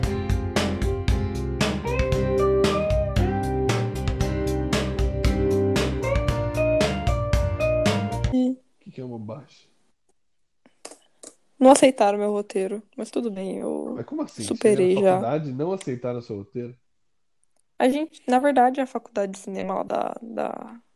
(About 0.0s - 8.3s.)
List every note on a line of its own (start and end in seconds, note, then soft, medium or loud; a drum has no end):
0.03 0.23 F1 medium
0.03 0.56 F3 medium
0.03 0.55 G#3 medium
0.03 0.57 C4 medium
0.03 0.57 F4 loud
0.03 0.58 G4 medium
0.03 kick medium
0.03 closed hi-hat medium
0.29 0.49 F1 medium
0.29 kick medium
0.29 closed hi-hat medium
0.55 0.75 F1 medium
0.55 0.82 G#3 medium
0.55 0.83 C4 medium
0.55 0.83 F4 medium
0.55 0.83 G4 medium
0.55 snare loud
0.55 closed hi-hat medium
0.81 1.01 F1 medium
0.81 1.09 F4 soft
0.81 1.09 G4 medium
0.81 kick medium
0.81 closed hi-hat medium
0.86 1.08 C4 soft
1.08 1.28 F1 medium
1.08 1.61 F3 medium
1.08 1.59 G#3 medium
1.08 1.61 C4 medium
1.08 1.61 F4 medium
1.08 1.63 G4 medium
1.08 kick loud
1.08 closed hi-hat medium
1.34 1.54 C2 medium
1.34 closed hi-hat medium
1.59 1.79 D2 medium
1.59 1.87 G#3 medium
1.59 1.87 C4 medium
1.59 1.88 F4 medium
1.59 snare loud
1.59 closed hi-hat medium
1.63 1.86 G4 medium
1.85 2.06 C2 medium
1.85 2.13 C4 soft
1.85 2.13 D4 soft
1.85 2.13 G4 medium
1.85 2.39 C5 medium
1.85 closed hi-hat medium
1.90 2.13 G3 soft
1.99 kick medium
2.12 2.32 C2 medium
2.12 2.65 C3 medium
2.12 2.65 D#3 medium
2.12 2.63 G3 medium
2.12 2.63 C4 medium
2.12 2.68 D4 medium
2.12 2.65 G4 medium
2.12 kick medium
2.12 closed hi-hat medium
2.38 2.58 C2 medium
2.38 2.66 D5 medium
2.38 closed hi-hat medium
2.64 2.84 D#2 medium
2.64 3.16 G3 medium
2.64 3.16 C4 medium
2.64 3.17 G4 medium
2.64 snare loud
2.64 closed hi-hat medium
2.68 3.06 D#5 medium
2.90 3.10 C2 medium
2.90 kick medium
2.90 closed hi-hat medium
3.06 3.20 D5 medium
3.16 3.36 G2 medium
3.16 3.69 C3 medium
3.16 3.69 D#3 medium
3.16 3.67 G3 medium
3.16 3.67 C4 medium
3.16 3.69 D4 medium
3.16 3.69 G4 medium
3.16 3.92 G4 medium
3.16 kick loud
3.16 closed hi-hat medium
3.43 3.63 C2 medium
3.43 closed hi-hat medium
3.67 3.88 A#2 medium
3.67 3.95 G3 medium
3.67 3.95 C4 medium
3.67 3.95 D4 medium
3.67 3.94 G4 medium
3.67 snare loud
3.67 closed hi-hat medium
3.93 4.14 C2 medium
3.93 4.19 G3 soft
3.93 4.19 C4 soft
3.93 4.20 D4 medium
3.93 4.19 G4 medium
3.93 closed hi-hat medium
4.08 kick medium
4.19 4.40 C2 medium
4.19 4.72 C3 medium
4.19 4.73 D#3 medium
4.19 4.71 G3 medium
4.19 4.71 C4 medium
4.19 4.73 D4 loud
4.19 4.73 G4 loud
4.19 kick medium
4.19 closed hi-hat medium
4.45 4.65 C2 medium
4.45 closed hi-hat medium
4.72 4.92 C2 medium
4.72 4.98 G3 medium
4.72 4.97 C4 medium
4.72 4.96 D4 medium
4.72 4.96 G4 medium
4.72 snare loud
4.72 closed hi-hat medium
4.97 5.18 C2 medium
4.97 5.23 G3 soft
4.97 5.23 C4 soft
4.97 5.23 D4 soft
4.97 5.23 G4 medium
4.97 kick medium
4.97 closed hi-hat medium
5.23 5.45 C2 medium
5.23 5.76 C3 medium
5.23 5.76 D#3 medium
5.23 5.75 G3 medium
5.23 5.76 C4 medium
5.23 5.77 D4 medium
5.23 5.77 G4 medium
5.23 kick loud
5.23 closed hi-hat medium
5.50 5.70 G2 medium
5.50 closed hi-hat medium
5.76 5.96 C2 medium
5.76 6.03 G3 medium
5.76 6.02 C4 medium
5.76 6.01 D4 medium
5.76 6.01 G4 medium
5.76 snare loud
5.76 closed hi-hat medium
6.02 6.22 A#1 medium
6.02 6.28 F3 soft
6.02 6.27 A#3 soft
6.02 6.28 D4 soft
6.02 6.28 A#4 medium
6.02 6.57 D5 medium
6.02 closed hi-hat medium
6.16 kick medium
6.27 6.48 A#1 medium
6.27 6.80 A#2 medium
6.27 6.81 D3 medium
6.27 6.81 F3 medium
6.27 6.82 A#3 medium
6.27 6.81 D4 medium
6.27 6.83 A#4 medium
6.27 kick loud
6.27 closed hi-hat medium
6.54 6.74 A#1 medium
6.54 6.83 D#5 medium
6.54 closed hi-hat medium
6.81 7.01 D2 medium
6.81 7.33 F3 medium
6.81 7.33 A#3 medium
6.81 7.33 D4 medium
6.81 7.34 A#4 medium
6.81 7.08 F5 medium
6.81 snare loud
6.81 closed hi-hat medium
7.06 7.26 A#1 medium
7.06 7.60 D5 medium
7.06 kick medium
7.06 closed hi-hat medium
7.33 7.53 F2 medium
7.33 7.85 A#2 medium
7.33 7.85 D3 medium
7.33 7.85 F3 medium
7.33 7.85 A#3 medium
7.33 7.86 D4 medium
7.33 7.87 A#4 medium
7.33 kick loud
7.33 closed hi-hat medium
7.60 7.79 A#1 medium
7.60 7.86 D#5 medium
7.60 closed hi-hat medium
7.85 8.05 G#2 medium
7.85 8.11 F3 medium
7.85 8.11 A#3 medium
7.85 8.10 D4 medium
7.85 8.10 A#4 medium
7.85 8.10 F5 medium
7.85 snare loud
7.85 closed hi-hat medium
8.11 8.31 A#1 medium
8.11 8.32 F3 soft
8.11 8.32 A#3 soft
8.11 8.32 D4 soft
8.11 8.32 A#4 soft
8.11 closed hi-hat medium
8.24 kick medium